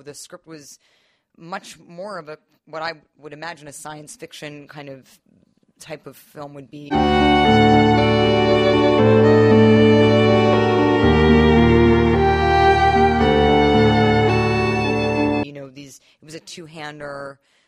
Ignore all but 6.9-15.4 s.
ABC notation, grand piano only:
X:1
M:4/4
L:1/16
Q:1/4=58
K:Dphr
V:1 name="Grand piano"
D,, D A,, D A G A D A,, D A,, D A G A D | E,, B, B,, B, G F G B, D,, D A,, D A G A D |]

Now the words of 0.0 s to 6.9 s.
The script was much more of a what I would imagine a science fiction kind of type of film would be.